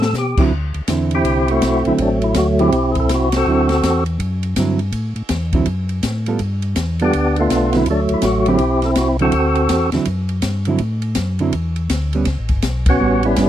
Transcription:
Already playing: tonewheel organ A2 A4
0.02 snare
0.13 tonewheel organ B2, snare, hi-hat pedal
0.18 tonewheel organ G4
0.37 tonewheel organ B2, hollow-body jazz guitar D3 F#3 C4 E4, kick, crash
0.51 tonewheel organ D2
0.74 tonewheel organ D2, ride
0.88 tonewheel organ E2, hollow-body jazz guitar D3 C4 E4, kick, snare, hi-hat pedal, ride
1.11 tonewheel organ E4 G4, ride
1.15 tonewheel organ C4
1.25 tonewheel organ C2, kick, ride
1.48 tonewheel organ A3 C4 F#4, ride
1.62 tonewheel organ B1, kick, snare, hi-hat pedal, ride
1.85 tonewheel organ B1 E4, hollow-body jazz guitar D3 F#3 C4 E4, ride
1.98 tonewheel organ A1 F#3 A3 D4, kick, ride
2.22 tonewheel organ E4, ride
2.34 tonewheel organ D2 F#4, kick, snare, hi-hat pedal, ride
2.59 hollow-body jazz guitar D3 F#3 C4 E4, tonewheel organ C4 E4 G4, ride
2.72 tonewheel organ B1, kick, ride
2.92 tonewheel organ G#4, ride
2.96 tonewheel organ A4, kick
3.09 tonewheel organ C2, kick, snare, hi-hat pedal, ride
3.14 tonewheel organ F#4
3.32 snare, ride
3.36 tonewheel organ C4 F#4 A4
3.46 tonewheel organ D2, hollow-body jazz guitar D3 F#3 C4 E4
3.69 snare, ride
3.83 tonewheel organ E2, kick, snare, hi-hat pedal, ride
4.06 ride
4.19 tonewheel organ F#2, kick, ride
4.43 ride
4.56 tonewheel organ G2, hollow-body jazz guitar D3 F#3 C4 E4, kick, snare, hi-hat pedal, ride
4.79 ride
4.92 tonewheel organ A2, kick, ride
5.16 tonewheel organ A2, ride
5.29 tonewheel organ E2, kick, snare, hi-hat pedal, ride
5.53 hollow-body jazz guitar D3 F#3 C4 E4, kick, ride
5.66 tonewheel organ F#2, kick, ride
5.89 ride
6.03 tonewheel organ A2, kick, snare, hi-hat pedal, ride
6.26 hollow-body jazz guitar G3 B3 F4 A4, ride
6.39 tonewheel organ G2, kick, ride
6.62 ride
6.76 tonewheel organ E2, kick, snare, hi-hat pedal, ride
6.99 hollow-body jazz guitar G3 B3 F4 A4, tonewheel organ B3 D4, ride
7.04 tonewheel organ G4
7.13 tonewheel organ D2, kick, ride
7.36 tonewheel organ A3 B3, ride
7.41 tonewheel organ F4
7.50 tonewheel organ B1, kick, snare, hi-hat pedal, ride
7.73 hollow-body jazz guitar D3 F#3 C4 E4, tonewheel organ E4, snare, ride
7.86 tonewheel organ D2, kick, ride
7.90 tonewheel organ F#3 A3 D4
8.09 tonewheel organ D2, ride
8.14 tonewheel organ E4
8.22 tonewheel organ A1 F#4, kick, snare, hi-hat pedal, ride
8.40 tonewheel organ F#4
8.46 hollow-body jazz guitar D3 F#3 C4 E4, tonewheel organ C4 E4 G4, ride
8.58 tonewheel organ B1, kick, ride
8.82 tonewheel organ A4, snare, ride
8.95 tonewheel organ C2 F#4, kick, snare, hi-hat pedal, ride
9.19 hollow-body jazz guitar D3 F#3 C4 E4, tonewheel organ C4 F#4 A4, ride
9.32 tonewheel organ D2, kick, ride
9.55 ride
9.69 tonewheel organ E2, kick, snare, hi-hat pedal, ride
9.92 tonewheel organ E2, hollow-body jazz guitar D3 F#3 C4 E4, snare, ride
10.05 tonewheel organ F#2, kick, ride
10.29 ride
10.42 tonewheel organ G2, kick, snare, hi-hat pedal, ride
10.65 hollow-body jazz guitar D3 F#3 C4 E4, ride
10.78 tonewheel organ A2, kick, ride
11.02 ride
11.15 tonewheel organ F#2, kick, snare, hi-hat pedal, ride
11.39 hollow-body jazz guitar D3 F#3 C4 E4, ride
11.53 tonewheel organ E2, kick, ride
11.76 ride
11.90 tonewheel organ D2, kick, snare, hi-hat pedal, ride
12.13 hollow-body jazz guitar G3 B3 C#4, ride
12.25 tonewheel organ C#2, kick, snare, ride
12.39 tonewheel organ A1
12.49 tonewheel organ G1, kick, ride
12.62 tonewheel organ B1, kick, snare, hi-hat pedal, ride
12.86 tonewheel organ B3 C#4 F#4, kick, ride
13.00 tonewheel organ A1, hollow-body jazz guitar G3 B3 C#4
13.23 tonewheel organ G3 C#4 E4, ride
13.36 tonewheel organ F#1, hollow-body jazz guitar G3 B3 C#4, kick, snare, hi-hat pedal, ride

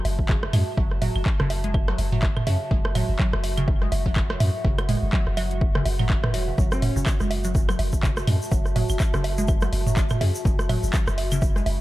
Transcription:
Already playing: ambient pad F#4 E5 A5
0.05 sub bass F#1, open hi-hat, low woodblock
0.19 kick
0.29 synth arpeggio sound C#3, kick, clap, low woodblock
0.43 cross-stick
0.53 sub bass F#2, synth arpeggio sound G#3, mid tom, open hi-hat, claves, low woodblock
0.77 sub bass F#1, synth arpeggio sound F#3, kick, low woodblock
0.91 cross-stick
1.02 synth arpeggio sound F#3, mid tom, open hi-hat, low woodblock
1.16 sub bass F#1, claves
1.26 kick, clap, low woodblock
1.40 sub bass F#1, synth arpeggio sound C#3, cross-stick
1.50 open hi-hat, low woodblock
1.64 synth arpeggio sound G#3, closed hi-hat
1.74 kick, claves, low woodblock
1.88 synth arpeggio sound F#3, cross-stick
1.98 sub bass F#1, open hi-hat, low woodblock
2.12 synth arpeggio sound F#3, mid tom
2.23 kick, clap, low woodblock
2.37 cross-stick, mid tom, claves
2.47 sub bass F#2, synth arpeggio sound C#3, open hi-hat, low woodblock
2.71 sub bass F#1, synth arpeggio sound G#3, kick, low woodblock
2.85 cross-stick
2.95 synth arpeggio sound F#3, mid tom, open hi-hat, claves, low woodblock
3.09 sub bass F#1
3.17 synth arpeggio sound F#3, ambient pad F#5, kick, clap, low woodblock
3.33 sub bass F#1, cross-stick
3.44 open hi-hat, low woodblock
3.57 synth arpeggio sound C#3, closed hi-hat, claves
3.68 kick, low woodblock
3.82 synth arpeggio sound G#3, cross-stick
3.92 sub bass F#1, open hi-hat, low woodblock
4.06 synth arpeggio sound F#3, kick
4.16 kick, clap, claves, low woodblock
4.30 synth arpeggio sound F#3, cross-stick
4.40 sub bass F#2, mid tom, open hi-hat, low woodblock
4.64 sub bass F#1, synth arpeggio sound C#3, kick, low woodblock
4.78 cross-stick, closed hi-hat, claves
4.89 synth arpeggio sound G#3, mid tom, open hi-hat, low woodblock
5.03 sub bass F#1
5.13 synth arpeggio sound F#3, kick, clap, low woodblock
5.27 sub bass F#1, cross-stick
5.37 synth arpeggio sound F#3, open hi-hat, claves, low woodblock
5.51 closed hi-hat
5.61 kick, low woodblock
5.75 synth arpeggio sound C#3, cross-stick
5.86 sub bass F#1, open hi-hat, low woodblock
5.99 synth arpeggio sound F#3, mid tom, claves
6.10 synth arpeggio sound F#3, kick, clap, low woodblock
6.24 synth arpeggio sound E3, cross-stick, mid tom
6.34 sub bass E1, synth arpeggio sound F#3, open hi-hat, low woodblock
6.48 synth arpeggio sound C#3
6.58 sub bass F#1, synth arpeggio sound F#3, kick, low woodblock, shaker
6.72 alto saxophone C#4, cross-stick, shaker
6.82 mid tom, open hi-hat, low woodblock
6.96 sub bass F#1, synth arpeggio sound C#3, shaker
7.04 ambient pad A5, kick, clap, claves, low woodblock, shaker
7.20 sub bass F#1, synth arpeggio sound G#3, cross-stick, shaker
7.31 open hi-hat, low woodblock
7.44 synth arpeggio sound F#3, closed hi-hat, shaker
7.55 kick, low woodblock, shaker
7.69 synth arpeggio sound F#3, cross-stick, claves, shaker
7.79 sub bass F#1, open hi-hat, low woodblock
7.93 kick, shaker
8.03 synth arpeggio sound C#3, kick, clap, low woodblock, shaker
8.17 cross-stick, shaker
8.27 sub bass F#2, synth arpeggio sound G#3, mid tom, open hi-hat, claves, low woodblock
8.42 shaker
8.51 sub bass F#1, synth arpeggio sound F#3, kick, low woodblock, shaker
8.66 cross-stick, shaker
8.76 synth arpeggio sound F#3, mid tom, open hi-hat, low woodblock
8.89 sub bass F#1, claves, shaker
9.00 kick, clap, low woodblock, shaker
9.14 sub bass F#1, synth arpeggio sound C#3, cross-stick, shaker
9.24 open hi-hat, low woodblock
9.38 synth arpeggio sound G#3, closed hi-hat, shaker
9.48 kick, claves, low woodblock, shaker
9.61 synth arpeggio sound F#3, cross-stick, shaker
9.73 sub bass F#1, open hi-hat, low woodblock
9.87 synth arpeggio sound F#3, mid tom, shaker
9.97 kick, clap, low woodblock, shaker
10.09 cross-stick, mid tom, claves, shaker
10.21 sub bass F#2, synth arpeggio sound C#3, open hi-hat, low woodblock
10.35 shaker
10.45 sub bass F#1, synth arpeggio sound G#3, kick, low woodblock, shaker
10.59 cross-stick, shaker
10.69 synth arpeggio sound F#3, mid tom, open hi-hat, claves, low woodblock
10.83 sub bass F#1, shaker
10.91 synth arpeggio sound F#3, ambient pad B5, kick, clap, low woodblock, shaker
11.07 sub bass F#1, cross-stick, shaker
11.18 open hi-hat, low woodblock
11.32 synth arpeggio sound C#3, closed hi-hat, claves, shaker
11.42 kick, low woodblock, shaker
11.56 synth arpeggio sound G#3, cross-stick, shaker
11.66 sub bass F#1, open hi-hat, low woodblock

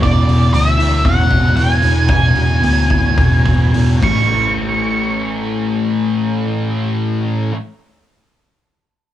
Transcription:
0.02 picked electric bass E1, distorted electric guitar E2 B2 E3, lead electric guitar D5, kick, open hi-hat
0.27 picked electric bass E1, distorted electric guitar B2 E3, open hi-hat
0.52 picked electric bass D2, distorted electric guitar E2 B2 E3, lead electric guitar E5, open hi-hat
0.78 distorted electric guitar B2 E3, open hi-hat
1.04 picked electric bass E1, distorted electric guitar E2 B2 E3, lead electric guitar F#5, kick, open hi-hat
1.29 picked electric bass E1, distorted electric guitar B2 E3, kick, open hi-hat
1.56 picked electric bass E1, distorted electric guitar E2 B2 E3, lead electric guitar G#5, open hi-hat
1.82 picked electric bass E1, distorted electric guitar B2 E3, open hi-hat
2.08 picked electric bass E1, distorted electric guitar E2 B2 E3, lead electric guitar G#5, kick, open hi-hat
2.34 picked electric bass E1, distorted electric guitar B2 E3, open hi-hat
2.61 picked electric bass D2, distorted electric guitar E2 B2 E3, open hi-hat
2.88 distorted electric guitar B2 E3, kick, open hi-hat
3.16 picked electric bass E1, distorted electric guitar E2 B2 E3, kick, open hi-hat
3.45 picked electric bass E1, distorted electric guitar B2 E3, kick, open hi-hat
3.73 picked electric bass E1, distorted electric guitar E2 B2 E3, open hi-hat
4.01 picked electric bass A1, distorted electric guitar A2 E3 A3, lead electric guitar C#6, kick, crash

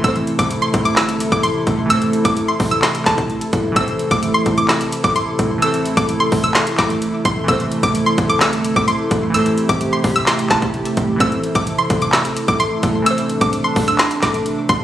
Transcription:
0.00 synth keys E3 A3 C4, closed hi-hat
0.04 808-style bass A1, analog synth pad C3 A3 E4 A4, synth keys A4, synth pluck E6, kick
0.08 synth keys C5
0.16 closed hi-hat
0.27 closed hi-hat
0.39 808-style bass A1, synth pluck D6, kick, closed hi-hat
0.51 closed hi-hat
0.62 synth pluck C6
0.74 808-style bass A1, kick, closed hi-hat
0.85 synth pluck D6, closed hi-hat
0.96 808-style bass G1, synth pluck E6, snare, clap, closed hi-hat
1.09 closed hi-hat
1.20 closed hi-hat
1.32 808-style bass A1, synth pluck D6, kick, closed hi-hat
1.43 synth pluck C6, closed hi-hat
1.67 808-style bass A1, kick, closed hi-hat
1.86 synth keys E3 A3
1.90 808-style bass A2, synth keys C4 A4, synth pluck E6, closed hi-hat
1.94 synth keys C5
2.02 closed hi-hat
2.13 closed hi-hat
2.25 808-style bass A1, synth pluck D6, kick, closed hi-hat
2.37 closed hi-hat
2.48 synth pluck C6
2.60 808-style bass A1, kick, open hi-hat
2.71 synth pluck E6, closed hi-hat
2.82 synth pluck C6, snare, clap, closed hi-hat
2.95 closed hi-hat
3.06 808-style bass A1, synth pluck A5, kick, snare, clap, closed hi-hat
3.18 kick, closed hi-hat
3.30 closed hi-hat
3.41 closed hi-hat
3.53 808-style bass A1, kick, closed hi-hat
3.72 synth keys E3 A3
3.76 808-style bass A1, analog synth pad C3 A3 E4 A4, synth keys C4 A4, synth pluck E6, kick, closed hi-hat
3.80 synth keys C5
3.88 closed hi-hat
3.99 closed hi-hat
4.11 808-style bass A1, synth pluck D6, kick, closed hi-hat
4.23 closed hi-hat
4.34 synth pluck C6
4.46 808-style bass A1, kick, closed hi-hat
4.58 synth pluck D6, closed hi-hat
4.69 synth pluck E6, snare, clap, closed hi-hat
4.81 closed hi-hat
4.92 closed hi-hat
5.04 808-style bass A1, synth pluck D6, kick, closed hi-hat
5.16 synth pluck C6, closed hi-hat
5.39 808-style bass A1, kick, closed hi-hat
5.58 synth keys E3 A3
5.62 synth keys C4 A4, synth pluck E6, closed hi-hat
5.67 synth keys C5
5.74 closed hi-hat
5.86 closed hi-hat
5.97 808-style bass A1, synth pluck D6, kick, closed hi-hat
6.09 closed hi-hat
6.20 synth pluck C6
6.32 808-style bass A1, kick, open hi-hat
6.44 synth pluck E6, closed hi-hat
6.55 synth pluck C6, snare, clap, closed hi-hat
6.67 closed hi-hat
6.78 808-style bass A1, synth pluck D6, kick, snare, clap, closed hi-hat
6.90 closed hi-hat
7.02 closed hi-hat
7.25 808-style bass A1, synth pluck C6, kick, closed hi-hat
7.44 synth keys E3 A3
7.48 808-style bass A1, synth keys C4 A4, analog synth pad E4 A4, synth pluck E6, kick, closed hi-hat
7.53 synth keys C5
7.60 closed hi-hat
7.72 closed hi-hat
7.83 808-style bass A1, synth pluck D6, kick, closed hi-hat
7.95 closed hi-hat
8.06 synth pluck C6
8.18 808-style bass A1, kick, closed hi-hat
8.29 synth pluck D6, closed hi-hat
8.41 808-style bass G1, synth pluck E6, snare, clap, closed hi-hat
8.53 closed hi-hat
8.65 closed hi-hat
8.76 808-style bass A1, synth pluck D6, kick, closed hi-hat
8.88 synth pluck C6, closed hi-hat
9.11 808-style bass A1, kick, closed hi-hat
9.30 synth keys E3 A3
9.34 808-style bass A2, synth keys C4 A4, analog synth pad G4, synth pluck E6, closed hi-hat
9.38 synth keys C5
9.46 closed hi-hat
9.58 closed hi-hat
9.69 808-style bass A1, synth pluck D6, kick, closed hi-hat
9.81 closed hi-hat
9.93 synth pluck C6
10.04 808-style bass A1, kick, open hi-hat
10.16 synth pluck E6, closed hi-hat
10.27 synth pluck C6, snare, clap, closed hi-hat
10.39 closed hi-hat
10.50 808-style bass A1, synth pluck A5, kick, snare, clap, closed hi-hat
10.62 kick, closed hi-hat
10.74 closed hi-hat
10.85 closed hi-hat
10.97 808-style bass A1, kick, closed hi-hat
11.16 synth keys E3 A3
11.20 808-style bass A1, synth keys C4 A4, analog synth pad A4, synth pluck E6, kick, closed hi-hat
11.25 synth keys C5
11.32 closed hi-hat
11.44 closed hi-hat
11.55 808-style bass A1, synth pluck D6, kick, closed hi-hat
11.67 closed hi-hat
11.78 synth pluck C6
11.90 808-style bass A1, kick, closed hi-hat
12.02 synth pluck D6, closed hi-hat
12.13 synth pluck E6, snare, clap, closed hi-hat
12.25 closed hi-hat
12.37 closed hi-hat
12.48 808-style bass A1, synth pluck D6, kick, closed hi-hat
12.60 synth pluck C6, closed hi-hat
12.83 808-style bass A1, kick, closed hi-hat
13.02 synth keys E3 A3, analog synth pad D4, synth pluck E6
13.06 synth keys C4 A4, closed hi-hat
13.11 synth keys C5
13.18 closed hi-hat
13.30 closed hi-hat
13.41 808-style bass A1, synth pluck D6, kick, closed hi-hat
13.53 closed hi-hat
13.64 synth pluck C6
13.76 808-style bass A1, kick, open hi-hat
13.88 synth pluck E6, closed hi-hat
13.99 synth pluck C6, snare, clap, closed hi-hat
14.11 closed hi-hat
14.22 808-style bass A1, synth pluck D6, kick, snare, clap, closed hi-hat
14.34 closed hi-hat
14.46 closed hi-hat
14.69 808-style bass A1, synth pluck C6, kick, closed hi-hat

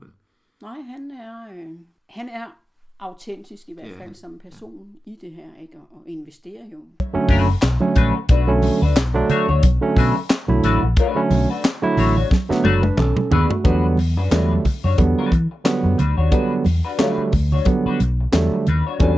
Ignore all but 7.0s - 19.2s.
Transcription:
7.13 tine electric piano D3 F#3 A3 C#4, muted clean electric guitar stroke, muted fingered electric bass stroke
7.29 fingered electric bass F#1, clean electric guitar A3 D4 F#4 B4, kick, open hi-hat
7.48 muted clean electric guitar stroke
7.62 fingered electric bass B1, muted clean electric guitar stroke, snare, clap, closed hi-hat, muted conga
7.80 tine electric piano D3 F#3 A3 C#4, muted clean electric guitar stroke, high conga
7.96 fingered electric bass A#1, clean electric guitar A3 D4 F#4 B4, kick, closed hi-hat, muted conga, low conga
8.16 muted clean electric guitar stroke
8.29 fingered electric bass B1, clean electric guitar A3 D4 F#4 B4, kick, closed hi-hat, muted conga
8.47 tine electric piano D3 F#3 A3 C#4
8.62 muted clean electric guitar stroke, open hi-hat, muted conga, high conga
8.82 fingered electric bass D2, clean electric guitar A3 D4 F#4 B4
8.96 fingered electric bass B1, muted clean electric guitar stroke, snare, clap, closed hi-hat, muted conga
9.14 tine electric piano D3 F#3 A3 D4, muted clean electric guitar stroke, high conga
9.30 clean electric guitar A3 D4 F#4 C#5, closed hi-hat, muted conga, low conga
9.48 fingered electric bass D2, clean electric guitar A3 D4 F#4 C#5, low conga
9.63 fingered electric bass B1, kick, closed hi-hat, muted conga, high conga
9.81 tine electric piano D3 F#3 A3 C#4, muted clean electric guitar stroke
9.97 fingered electric bass B2, clean electric guitar A3 D4 F#4 B4, kick, open hi-hat, muted conga
10.16 muted clean electric guitar stroke
10.30 muted clean electric guitar stroke, snare, clap, closed hi-hat, muted conga
10.48 fingered electric bass B1, tine electric piano D3 F#3 A3 E4, muted clean electric guitar stroke, high conga
10.64 fingered electric bass A1, clean electric guitar A3 D4 F#4 B4, closed hi-hat, low conga
10.83 fingered electric bass A#1, muted clean electric guitar stroke
10.97 clean electric guitar A3 D4 F#4 B4, kick, closed hi-hat, muted conga
11.15 tine electric piano D3 F#3 A3 C#4
11.31 fingered electric bass B1, muted clean electric guitar stroke, open hi-hat, muted conga, high conga
11.50 clean electric guitar A3 D4 F#4 B4
11.64 muted clean electric guitar stroke, snare, clap, closed hi-hat, muted conga
11.82 tine electric piano D3 F#3 A3 E4, muted clean electric guitar stroke, high conga
11.97 fingered electric bass A1, clean electric guitar A3 D4 F#4 C#5, open hi-hat, muted conga, low conga
12.16 clean electric guitar A3 D4 F#4 C#5, low conga
12.31 kick, snare, high conga
12.49 tine electric piano D3 F#3 A3 B3, muted fingered electric bass stroke, muted clean electric guitar stroke, snare
12.64 fingered electric bass F#1, clean electric guitar A3 D4 F#4 B4, tine electric piano F#4 D5, high tom, muted conga
12.83 tine electric piano D4 B4, muted clean electric guitar stroke, high tom
12.97 fingered electric bass B1, tine electric piano C#4 A4, muted clean electric guitar stroke, clap, mid tom, muted conga
13.16 muted clean electric guitar stroke, mid tom, high conga
13.31 fingered electric bass D#2, clean electric guitar A3 D4 F#4 B4, tine electric piano B3 G#4, floor tom, muted conga, low conga
13.50 tine electric piano A3 F#4, muted clean electric guitar stroke, floor tom
13.64 fingered electric bass E2, tine electric piano D3 F#3 G3 B3, clean electric guitar G3 D4 F#4 B4, kick, closed hi-hat, muted conga
13.97 muted clean electric guitar stroke, open hi-hat, muted conga, high conga
14.17 fingered electric bass F#2, clean electric guitar G3 D4 F#4 B4
14.31 fingered electric bass E2, tine electric piano D3 F#3 G3 A3, clean electric guitar G3 D4 F#4 B4, snare, clap, closed hi-hat, muted conga
14.51 high conga
14.65 muted clean electric guitar stroke, kick, open hi-hat, low conga
14.84 fingered electric bass F#2, clean electric guitar G3 D4 F#4 C#5, low conga
14.98 fingered electric bass E2, tine electric piano D3 F#3 G3 B3, muted clean electric guitar stroke, kick, closed hi-hat, muted conga, high conga
15.19 clean electric guitar G3 D4 F#4 B4
15.32 fingered electric bass E3, muted clean electric guitar stroke, kick, closed hi-hat
15.51 muted clean electric guitar stroke
15.64 tine electric piano D3 F#3 G3 B3, muted clean electric guitar stroke, snare, clap, closed hi-hat, muted conga
15.84 fingered electric bass F#2, muted clean electric guitar stroke, high conga
15.98 fingered electric bass D2, clean electric guitar G3 D4 F#4 B4, closed hi-hat, muted conga, low conga
16.17 fingered electric bass D#2, clean electric guitar G3 D4 F#4 C#5
16.31 tine electric piano D3 F#3 G3 B3, clean electric guitar G3 D4 F#4 B4, kick, closed hi-hat
16.65 fingered electric bass E2, muted clean electric guitar stroke, open hi-hat, muted conga, high conga
16.85 clean electric guitar G3 D4 F#4 B4
16.98 tine electric piano D3 F#3 G3 A3, clean electric guitar G3 D4 F#4 B4, snare, clap, closed hi-hat, muted conga
17.18 high conga
17.32 fingered electric bass D2, muted clean electric guitar stroke, kick, open hi-hat, muted conga, low conga
17.52 clean electric guitar G3 D4 F#4 C#5, low conga
17.65 tine electric piano D3 F#3 G3 B3, muted clean electric guitar stroke, kick, closed hi-hat, high conga
17.85 clean electric guitar G3 D4 F#4 B4, muted fingered electric bass stroke
18.00 fingered electric bass B1, muted clean electric guitar stroke, closed hi-hat, muted conga
18.20 muted clean electric guitar stroke
18.32 fingered electric bass E2, tine electric piano D3 F#3 G3 A3, muted clean electric guitar stroke, snare, clap, closed hi-hat, muted conga
18.52 muted clean electric guitar stroke, high conga
18.67 fingered electric bass D#2, clean electric guitar G3 D4 F#4 B4, closed hi-hat, muted conga, low conga
18.87 clean electric guitar G3 D4 F#4 C#5
18.99 fingered electric bass E2, tine electric piano D3 F#3 G3 C#4, clean electric guitar G3 D4 F#4 B4, kick, closed hi-hat

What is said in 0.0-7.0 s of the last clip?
Vel? Nej, han er, øh, han er autentisk i hvert Ja, fald som person i det her, ikke? Og, investerer jo